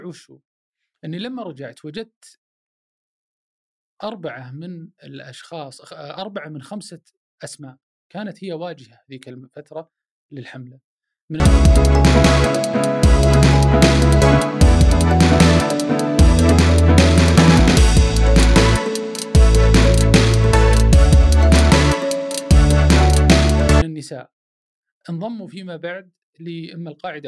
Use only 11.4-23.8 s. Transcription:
11.44 C#2 C#3 G#3 B3 C#4 E4 G#4 B4 E5 C#6, kick, closed hi-hat, crash
11.65 E4 E5, kick, closed hi-hat
11.75 C#3 G#3 B3 G#4, closed hi-hat
11.85 closed hi-hat
11.95 G#4 G#5
12.05 snare, closed hi-hat
12.14 C#3 G#3 B3 E4
12.24 C#2 C#4 E4 G#4 B4 E5 C#6, snare, closed hi-hat, crash
12.43 C#3 G#3 B3 E4, closed hi-hat
12.54 E4 E5, closed hi-hat
12.64 closed hi-hat
12.73 C#3 G#3 B3 E4
12.84 closed hi-hat
13.02 C#2 C#3 G#3 B3 C#4 E4 G#4 B4 E5 B5, kick, closed hi-hat, crash
13.23 E4 E5, closed hi-hat
13.32 C#3 G#3 B3 G#4, closed hi-hat
13.43 snare, closed hi-hat
13.53 G#4 G#5
13.63 closed hi-hat
13.72 C#3 G#3 B3 E4
13.82 E4 E5, snare, closed hi-hat, crash
14.01 C#3 G#3 B3 E4, closed hi-hat
14.12 E4 E5, closed hi-hat
14.22 C#2 C#4 G#4 B4 E5 C#6, closed hi-hat
14.31 D3 A3 B3 E4
14.41 E3 D4 A4, closed hi-hat
14.60 E2 D3 E3 A3 B3 D4 E4 A4 D5 F#5, kick, closed hi-hat, crash
14.81 D4 D5, kick, closed hi-hat
14.90 D3 A3 B3 G#4, closed hi-hat
15.01 closed hi-hat
15.11 F#4 F#5
15.20 snare, closed hi-hat
15.30 D3 A3 B3 E4
15.40 E2 E3 D4 E4 A4 D5 A5, snare, closed hi-hat, crash
15.59 D3 A3 B3 E4, closed hi-hat
15.70 D4 D5, closed hi-hat
15.80 closed hi-hat
15.89 D3 A3 B3 E4
15.99 closed hi-hat
16.18 E2 D3 E3 A3 B3 E4 A4 B4 D5 E5, kick, closed hi-hat, crash
16.39 B3 B4, closed hi-hat
16.48 D3 A3 B3 G#4, closed hi-hat
16.59 snare, closed hi-hat
16.69 D4 D5
16.78 closed hi-hat
16.88 D3 A3 B3 E4
16.98 C#4 C#5, snare, closed hi-hat, crash
17.18 snare, closed hi-hat
17.28 B3 B4, closed hi-hat
17.36 E2 D3 E3 A3 B3 E4 A4 D5 G#5, snare, closed hi-hat
17.48 snare
17.56 D3 A3 B3 E4, kick, closed hi-hat
17.67 D3 A3 B3 F#4, snare
17.77 A1 A3 A4 B4 C#5 F#5, kick, closed hi-hat, crash
17.97 A3 A4, kick, closed hi-hat
18.16 closed hi-hat
18.27 C#4 C#5
18.36 snare, closed hi-hat
18.40 closed hi-hat
18.43 closed hi-hat
18.56 A1 A3 A4 B4 C#5 B5, snare, closed hi-hat, crash
18.76 closed hi-hat
18.86 A3 A4
18.95 closed hi-hat
19.15 closed hi-hat
19.19 closed hi-hat
19.22 closed hi-hat
19.35 A1 A3 A4 B4 C#5 E5, kick, closed hi-hat, crash
19.55 A3 A4, closed hi-hat
19.74 snare, closed hi-hat
19.85 C#4 C#5
19.94 closed hi-hat
19.98 closed hi-hat
20.01 closed hi-hat
20.14 A3 A4, snare, closed hi-hat, crash
20.34 closed hi-hat
20.44 A3 A4
20.53 A1 A3 A4 B4 C#5 A5, closed hi-hat
20.73 closed hi-hat
20.77 closed hi-hat
20.80 closed hi-hat
20.93 D2 C#4 D4 A4 C#5 E5 F#5, kick, closed hi-hat, crash
21.12 C#4 C#5, kick, closed hi-hat
21.32 closed hi-hat
21.43 E4 E5
21.52 snare, closed hi-hat
21.55 closed hi-hat
21.59 closed hi-hat
21.72 D2 C#4 D4 A4 C#5 E5 B5, snare, closed hi-hat, crash
21.92 closed hi-hat
22.02 C#4 C#5
22.11 closed hi-hat
22.31 closed hi-hat
22.34 closed hi-hat
22.38 closed hi-hat
22.51 D2 D4 A4 C#5 D5 E5 F#5, kick, closed hi-hat, crash
22.70 D4 D5, closed hi-hat
22.90 snare, closed hi-hat
23.00 F#4 F#5
23.10 closed hi-hat
23.13 closed hi-hat
23.17 closed hi-hat
23.30 E4 E5, snare, closed hi-hat, crash
23.49 closed hi-hat
23.60 D4 D5
23.69 D2 D4 A4 C#5 E5 A5, closed hi-hat

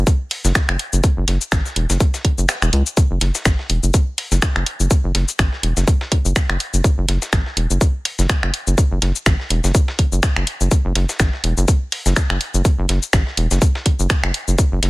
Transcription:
0.07 kick, closed hi-hat, cabasa
0.31 closed hi-hat, open hi-hat
0.45 F#1, snare, cabasa
0.55 finger snap, kick, snare, closed hi-hat, cabasa
0.69 F#1, finger snap
0.79 closed hi-hat
0.93 F#1, cabasa
1.04 kick, closed hi-hat, cabasa
1.17 F#1
1.28 F#1, snare, closed hi-hat
1.41 cabasa
1.52 A1, finger snap, kick, snare, closed hi-hat, cabasa
1.66 snare, cabasa
1.76 E1, closed hi-hat
1.90 F#1, snare, cabasa
2.00 kick, closed hi-hat, cabasa
2.14 snare, cabasa
2.25 kick, closed hi-hat
2.38 F#1, cabasa
2.49 finger snap, snare, closed hi-hat, cabasa
2.62 E1, finger snap, cabasa
2.73 C#2, closed hi-hat
2.86 cabasa
2.97 kick, closed hi-hat, cabasa
3.11 F#1
3.21 F#1, snare, closed hi-hat
3.35 snare, cabasa
3.45 A1, finger snap, kick, snare, closed hi-hat, cabasa
3.59 snare
3.70 E1, closed hi-hat
3.83 F#1, cabasa
3.94 kick, closed hi-hat, cabasa
4.18 closed hi-hat, open hi-hat
4.32 F#1, snare, cabasa
4.42 finger snap, kick, snare, closed hi-hat, cabasa
4.56 F#1, finger snap
4.66 closed hi-hat
4.80 F#1, cabasa
4.91 kick, closed hi-hat, cabasa
5.04 F#1
5.15 F#1, snare, closed hi-hat
5.28 cabasa
5.39 A1, finger snap, kick, snare, closed hi-hat, cabasa
5.53 snare
5.63 E1, closed hi-hat
5.77 F#1, snare, cabasa
5.87 kick, closed hi-hat, cabasa
6.01 snare
6.12 kick, closed hi-hat
6.25 F#1, cabasa
6.36 finger snap, kick, snare, closed hi-hat, cabasa
6.49 F#1, finger snap
6.60 closed hi-hat
6.74 F#1, cabasa
6.84 kick, closed hi-hat, cabasa
6.98 F#1
7.09 F#1, snare, closed hi-hat
7.22 snare, cabasa
7.33 A1, finger snap, kick, snare, closed hi-hat, cabasa
7.46 snare
7.57 E1, closed hi-hat
7.70 F#1, cabasa
7.81 kick, closed hi-hat, cabasa
8.05 closed hi-hat, open hi-hat
8.19 F#1, snare, cabasa
8.29 finger snap, kick, snare, closed hi-hat, cabasa
8.43 F#1, finger snap
8.54 closed hi-hat
8.67 F#1, cabasa
8.78 kick, closed hi-hat, cabasa
8.91 F#1
9.02 F#1, snare, closed hi-hat
9.16 cabasa
9.26 A1, finger snap, kick, snare, closed hi-hat, cabasa
9.40 snare
9.50 E1, closed hi-hat
9.64 F#1, snare, cabasa
9.75 kick, closed hi-hat, cabasa
9.88 snare
9.99 kick, closed hi-hat
10.12 F#1, cabasa
10.23 finger snap, kick, snare, closed hi-hat, cabasa
10.36 F#1, finger snap
10.47 closed hi-hat
10.61 F#1, cabasa
10.71 kick, closed hi-hat, cabasa
10.85 F#1
10.95 F#1, snare, closed hi-hat
11.09 snare, cabasa
11.20 A1, finger snap, kick, snare, closed hi-hat, cabasa
11.33 snare
11.44 E1, closed hi-hat
11.57 F#1, cabasa
11.68 kick, closed hi-hat, cabasa
11.92 closed hi-hat, open hi-hat
12.06 F#1, snare, cabasa
12.16 finger snap, kick, snare, closed hi-hat, cabasa
12.30 F#1, finger snap
12.41 closed hi-hat
12.54 F#1, cabasa
12.65 kick, closed hi-hat, cabasa
12.79 F#1
12.89 F#1, snare, closed hi-hat
13.03 cabasa
13.13 A1, finger snap, kick, snare, closed hi-hat, cabasa
13.27 snare
13.37 E1, closed hi-hat
13.51 F#1, snare, cabasa
13.62 kick, closed hi-hat, cabasa
13.75 snare
13.86 kick, closed hi-hat
13.99 F#1, cabasa
14.10 finger snap, kick, snare, closed hi-hat, cabasa
14.24 F#1, finger snap
14.34 closed hi-hat
14.48 F#1, cabasa
14.58 kick, closed hi-hat, cabasa
14.72 F#1
14.83 F#1, snare, closed hi-hat

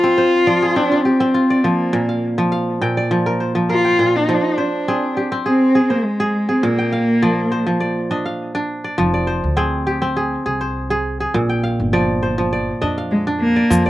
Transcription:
Already playing: F3 F4 G4 G#4 C5
0.04 C4
0.18 C5
0.47 F3 D5
0.62 G#4
0.76 C4 D4
0.92 F4
1.04 C4 G4
1.20 C4
1.34 F4
1.50 D5
1.64 F3 A#3
1.93 A#2
2.09 F5
2.38 F3
2.52 F5
2.81 A#2 G5
2.97 D5
3.11 F3
3.26 A#4
3.40 C5
3.55 F3
3.69 F4 A#4
3.85 G5
3.99 A#2
4.16 D#4
4.29 F3
4.58 D4 C5
4.88 C4 G#4
5.17 G4
5.32 C4
5.46 C4 G#4
5.75 G#4
5.90 A#3 C5
6.04 G#3
6.20 G#4
6.49 C4 G#4
6.62 A#2 A#3
6.79 G5
6.92 F5
7.22 F3 D5
7.52 C5
7.67 F3
7.80 D5
8.11 D4 D#5
8.26 F5
8.55 D4
8.84 D5
8.98 F1 F3
9.14 D5
9.27 C5
9.44 D2
9.57 C4 G#4
9.87 G4
10.02 C4
10.17 G#4
10.46 C2 G#4
10.61 C5
10.90 G#4
11.20 G#4
11.34 A#1 A#2
11.49 G5
11.63 F5
11.80 G1
11.93 F3 D5
12.23 C5
12.38 F3
12.53 D5
12.81 F2 D4 D#5
12.98 F5
13.11 G#3
13.27 D4
13.40 A#3
13.56 D5
13.70 F2 F3, shaker
13.86 D5

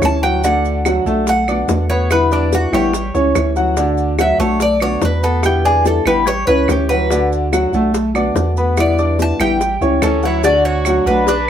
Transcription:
Already playing: C#4 C#5 C#6
0.01 D2 E3 G3 C#4 E4 A5, high bongo, low bongo, claves, maracas
0.23 F#3 F#4 F#5 G5, high bongo, maracas
0.44 D3 A3 D4 F#4 D5 F#5, high bongo, maracas
0.65 maracas
0.85 D3 F#3 A3 D4 F#4 F#5, high bongo, claves, maracas
1.05 B1 A3 D4 F#4 A4 A5, maracas
1.27 F#5, muted nylon-string guitar stroke, high bongo, maracas
1.48 D3 A3 B3 D4 F#4 D5 D6, claves, maracas
1.68 E2 D3 A3 B3 F#4, high bongo, low bongo, maracas
1.90 B3 B4 C#5 B5, maracas
2.10 B2 D3 G3 B3 E4 B4, high bongo, claves, maracas
2.31 D4 D5 D6, high bongo, maracas
2.51 D3 G3 B3 E4 F#4, high bongo, maracas
2.72 A1 D3 G3 B3 E4 G4 C#5 G5, claves, maracas
2.93 muted nylon-string guitar stroke, high bongo, maracas
3.14 C#2 G3 C#4 E4 C#5 C#6, high bongo, maracas
3.35 D2 E3 G3 C#4 E4, high bongo, low bongo, claves, maracas
3.56 F#3 F#4 F#5, high bongo, maracas
3.77 D3 A3 D4 F#4 D5, high bongo, maracas
3.98 maracas
4.19 D3 F#3 A3 D4 F#4 E5 F#5, high bongo, claves, maracas
4.39 B1 A3 D4 F#4 A4 C#5 A5, maracas
4.60 D5, muted nylon-string guitar stroke, high bongo, maracas
4.80 D3 A3 B3 D4 F#4 C#5 D5 D6, claves, maracas
5.01 E2 A3 B3 B4, high bongo, low bongo, maracas
5.23 B3 A4 B4 B5, maracas
5.43 B2 D3 G3 B3 E4 G4, high bongo, claves, maracas
5.64 D4 G#4 D5 D6, high bongo, maracas
5.85 D3 G3 B3 E4 A4, high bongo, maracas
6.05 A1 D3 G3 B3 E4 G4 B4 G5, claves, maracas
6.26 C#5, muted nylon-string guitar stroke, high bongo, maracas
6.47 C#2 G3 C#4 E4 B4 C#5 C#6, high bongo, maracas
6.68 D2 E3 G3 C#4 E4 G4, high bongo, low bongo, claves, maracas
6.89 F#3 F#4 B4 F#5, high bongo, maracas
7.09 D3 A3 D4 F#4 D5, high bongo, maracas
7.32 maracas
7.51 D3 F#3 A3 D4 F#4 F#5, high bongo, claves, maracas
7.72 B1 A3 D4 F#4 A4 A5, maracas
7.93 muted nylon-string guitar stroke, high bongo, maracas
8.14 D3 A3 B3 D4 F#4 D5 D6, claves, maracas
8.35 E2 D3 A3 B3 F#4, high bongo, low bongo, maracas
8.57 B3 B4 B5, maracas
8.77 B2 D3 G3 B3 E4 D5, high bongo, claves, maracas
8.98 D4 D5 D6, high bongo, maracas
9.19 D3 G3 B3 E4 A5, high bongo, maracas
9.39 A1 D3 G3 B3 E4 G4 G5, claves, maracas
9.61 muted nylon-string guitar stroke, high bongo, maracas
9.81 C#2 G3 C#4 E4 C#5 C#6, high bongo, maracas
10.01 D2 E3 G3 C#4 E4 A4, high bongo, low bongo, claves, maracas
10.23 F#3 E4 F#4 C#5 F#5, high bongo, maracas
10.43 D3 A3 D4 F#4 D5, cowbell, maracas
10.65 F#4 C#5, maracas
10.85 D3 F#3 A3 D4 F#4 F#5, cowbell, claves, maracas
11.06 B1 A3 D4 F#4 B4, cowbell, maracas
11.27 D4 B4 D5 D6, muted nylon-string guitar stroke, cowbell, maracas

